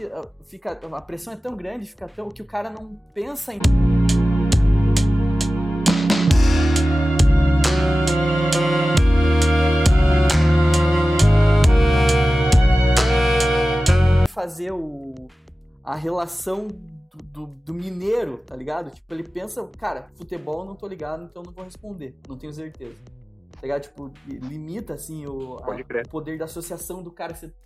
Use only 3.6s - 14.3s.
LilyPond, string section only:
\new Staff \with { instrumentName = "String section" } { \time 6/8 \key ees \minor \tempo 4. = 45 << { <aes bes f'>2. | <f' des'' f''>2.~ | <f' des'' f''>2. | <bes' des'' ges''>2. | } \\ { des2. | ees'2.~ | ees'2.~ | ees'2. | } >> }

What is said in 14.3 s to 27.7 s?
fazer o, a relação do, do, do mineiro, tá ligado? Tipo, ele pensa, cara, futebol não tô ligado, então não vou responder, não tenho certeza. Tá ligado? Tipo, limita assim o, a- o poder da associação do cara ser,